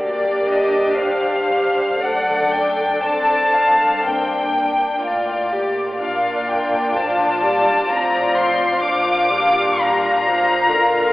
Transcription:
Already playing: G2 A#3 D4 G4 D5
0.47 D#5
0.99 G3 C5 F5
2.00 F#2 A3 D4 A4 D5 F#5
2.51 G5
3.02 G2 C4 D5 A5
3.54 F5
4.03 A#3 C4 D4 G5
4.52 A#3
5.02 A2 F4 D5
5.50 G4
5.99 A#2 A#3 D4 F4 D5 F5
6.48 G5
6.97 F3 A5
7.45 G3
7.90 A2 F3 C4 A#5
8.38 C6
8.85 A#2 F3 D4 F4 F5 D6
9.34 G3
9.80 G3 A#5
10.28 F3
10.75 D3 F4 A#4 F5

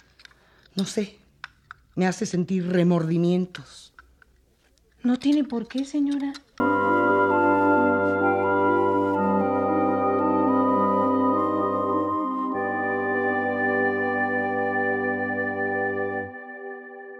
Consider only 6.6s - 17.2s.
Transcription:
Already playing: G2 D4 F5 B5
6.67 D4
6.89 F4
7.10 G4
7.31 F4 A5
7.55 D4
7.77 B3
7.99 D4
8.21 F4 G5
8.44 G4 B5
8.68 F4
8.94 D4
9.14 G3 C4 D#5 A5
9.41 C4 G5
9.68 D#4
9.95 G4
10.19 D#4 A5
10.47 C4 B5
10.76 G3
11.04 C4
11.32 D#4 C6
11.63 G4
11.94 D#4
12.25 C4
12.53 G2 B3 G4 D5 G5

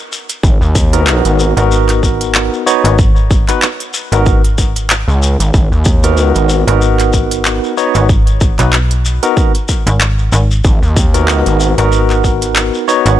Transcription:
0.12 shekere
0.29 closed hi-hat, shekere
0.43 G#1, kick, shekere
0.61 D#2, shekere
0.75 kick, shekere
0.93 B3 D#4 F#4 A#4, cross-stick, closed hi-hat, shekere
1.07 clap, shekere
1.25 G#1, closed hi-hat, shekere
1.39 shekere
1.57 G#1 B3 D#4 F#4 A#4, closed hi-hat, shekere
1.71 shekere
1.89 clap, closed hi-hat, shekere
2.03 kick, shekere
2.21 closed hi-hat, shekere
2.35 clap, shekere
2.53 shekere
2.66 B3 D#4 F#4 C#5, shekere
2.84 G#1, closed hi-hat, shekere
2.98 kick, shekere
3.16 shekere
3.31 kick, shekere
3.48 B3 D#4 F#4 B4, cross-stick, clap, closed hi-hat, shekere
3.62 clap, shekere
3.80 closed hi-hat, shekere
3.94 shekere
4.12 G#1 B3 D#4 F#4 A#4, closed hi-hat, shekere
4.26 kick, shekere
4.44 closed hi-hat, shekere
4.58 kick, shekere
4.76 closed hi-hat, shekere
4.90 clap, shekere
5.08 C#2, shekere
5.22 shekere
5.40 G#1, closed hi-hat, shekere
5.54 kick, shekere
5.72 D#2, shekere
5.85 kick, shekere
6.03 B3 D#4 F#4 A#4, cross-stick, closed hi-hat, shekere
6.15 D2, shekere
6.35 G#1, closed hi-hat, shekere
6.49 shekere
6.67 G#1 B3 D#4 F#4 A#4, closed hi-hat, shekere
6.81 shekere
6.99 clap, closed hi-hat, shekere
7.13 kick, shekere
7.31 closed hi-hat, shekere
7.45 clap, shekere
7.64 shekere
7.77 B3 D#4 F#4 C#5, shekere
7.95 G#1, closed hi-hat, shekere
8.09 kick, shekere
8.27 closed hi-hat, shekere
8.41 kick, shekere
8.59 B1 B3 D#4 F#4 B4, cross-stick, clap, closed hi-hat, shekere
8.73 clap, shekere
8.91 closed hi-hat, shekere
9.05 shekere
9.23 B3 D#4 F#4 A#4, closed hi-hat, shekere
9.37 kick, shekere
9.55 closed hi-hat, shekere
9.68 kick, shekere
9.87 G#1, closed hi-hat, shekere
10.00 clap, shekere
10.18 shekere
10.32 G#1, shekere
10.51 shekere
10.64 G#1, kick, shekere
10.82 D#2, shekere
10.96 kick, shekere
11.14 B3 D#4 F#4 A#4, cross-stick, closed hi-hat, shekere
11.25 D2, clap
11.29 shekere
11.46 G#1, closed hi-hat, shekere
11.60 shekere
11.78 G#1 B3 D#4 F#4 A#4, closed hi-hat, shekere
11.92 shekere
12.10 clap, shekere
12.24 kick, shekere
12.42 closed hi-hat, shekere
12.56 clap, shekere
12.74 shekere
12.88 B3 D#4 F#4 C#5, shekere
13.06 G#1, closed hi-hat, shekere

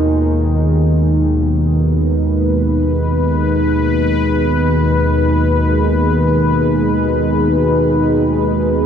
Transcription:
Already playing: D#2 B2 D#3 G#3 D#4 F4
1.48 B4

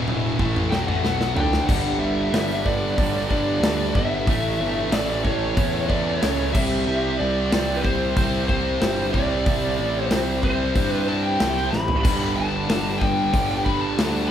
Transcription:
Already playing: E1 E2 B2 E3 E4 A4 E5
0.08 mid tom
0.38 A1 A2 E3 A3, kick
0.56 mid tom
0.70 B1 B2 F#3 G5, snare
0.87 A1 A2 E3 F#5, mid tom
1.02 B1 B2 F#3 B3, snare
1.21 snare
1.35 D2 D3 A3 D4 G5, floor tom
1.53 snare
1.66 G1 G2 D3 G3 B3 D4 G4 D5 F#5 B5, kick, crash
1.99 G1 E5
2.31 G1 G2 D3 G3 B3 D4, snare, open hi-hat
2.50 snare
2.64 G2 D3 G3 B3 D4 D5, kick
2.95 G1 G2 D3 G3 B3 D4, kick, open hi-hat
3.16 snare
3.29 G2 D3 G3 D5, kick
3.60 D2 G2 D3 G3 B3 D4, snare, open hi-hat
3.93 G1 G2 D3 G3 B3 D4 E5, kick
4.25 A1 A2 E3 A3 C#4 E4 A4 E5 C#6, kick, open hi-hat
4.60 G1
4.90 A1 A2 E3 A3 C#4 E4 D5, snare, open hi-hat
5.09 snare
5.23 A2 E3 A3 C#4 E4 C#5, kick
5.55 E2 A2 E3 A3 C#4 E4, kick, open hi-hat
5.88 A2 E3 A3 D5, kick
6.05 D5
6.16 C#5
6.21 C#2 A2 E3 A3 C#4 E4, snare, open hi-hat
6.53 C2 C3 G3 C4 E4 G4 C5 E5, kick, crash
6.58 C4
6.85 C2 C3 G3 C4 E4
7.19 C2 D5
7.51 C2 C3 G3 C4 E4, snare, open hi-hat
7.76 B4
7.83 C3 G3 C4 E4 C5, kick
8.16 C2 C3 G3 C4 E4 C5, kick, open hi-hat
8.48 C3 G3 C4 C5, kick
8.81 G1 C3 G3 C4 E4, snare, open hi-hat
9.13 C2 C3 G3 C4 E4 D5, kick
9.46 C2 C3 G3 C4 E4, kick, open hi-hat
9.79 A1
10.04 C5
10.11 C2 C3 G3 C4 E4, snare, open hi-hat
10.42 C3 G3 C4 E4 C5, kick
10.75 G2 C3 G3 C4 E4, kick, open hi-hat
10.91 B4
11.07 G3 C4 A5
11.12 C3
11.22 G5
11.39 C2 C3 G3 C4 E4, snare, open hi-hat
11.70 A1 C3 G3 C4 E4 B5, snare
11.88 floor tom
12.03 G1 G2 D3 G3 B3 D4 D5 B5, kick, open hi-hat, crash
12.36 G1 A5
12.69 G1 G2 D3 G3 B3 D4, snare, open hi-hat
12.98 G2 D3 G3 G5, kick
13.02 B3 D4
13.34 G1 G2 D3 G3 B3 D4, kick, open hi-hat
13.50 snare
13.65 G2 D3 G3 B5, kick
13.81 A5
13.98 D2 G2 D3 G3 B3 D4, snare, open hi-hat

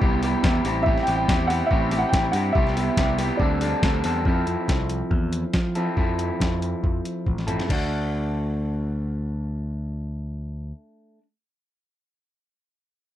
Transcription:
Already playing: E5
0.01 C2 G3 B3 E4 G4, kick
0.23 G3 B3 E4 G4, open hi-hat
0.43 E2 G3 B3 E4 G4, kick, snare
0.65 A1 C4 E4 G4, open hi-hat
0.83 C4 E5, kick
0.87 E4 G4
0.98 snare
1.03 G5, open hi-hat
1.08 A1 C4 E4 G4
1.16 G5
1.28 E2 C4 E4 G4, kick, snare
1.47 C4 E4 G4 F#5, open hi-hat
1.66 E5
1.71 A1 C4 E4 G4, kick
1.91 C4 E4 G4, open hi-hat
1.99 F#5
2.09 A1 C4 E4 G5, kick
2.13 G4, snare
2.32 G2 C4 E4 G4 F#5, open hi-hat
2.53 C2 G3 B3 E4 G4 E5, kick
2.67 snare
2.76 G3 B3 E4 G4, open hi-hat
2.97 C2 G3 B3 E4 G4, kick, snare
3.18 G3 B3 E4 G4, open hi-hat
3.37 D2 G3 C4 D4 A4 D5, kick
3.61 G3 C4 D4 A4, open hi-hat
3.82 D2 G3 C4 D4 A4, kick, snare
4.04 E2 G3 C4 D4 A4, open hi-hat
4.25 F2 F3 C4 E4 A4, kick
4.47 F2, closed hi-hat
4.68 C2, kick, snare
4.89 closed hi-hat
5.11 E2, kick
5.33 closed hi-hat
5.54 F3, kick, snare
5.75 F3 C4 E4 A4, closed hi-hat
5.96 F2 F3 C4 E4 A4, kick
6.19 closed hi-hat
6.40 F2, kick, snare
6.62 closed hi-hat
6.83 F2, kick
7.05 closed hi-hat
7.26 A1, kick
7.38 snare
7.47 F3 C4 E4 A4, closed hi-hat, mid tom
7.60 snare
7.68 D2 A3 D4, kick, crash
7.72 F#4

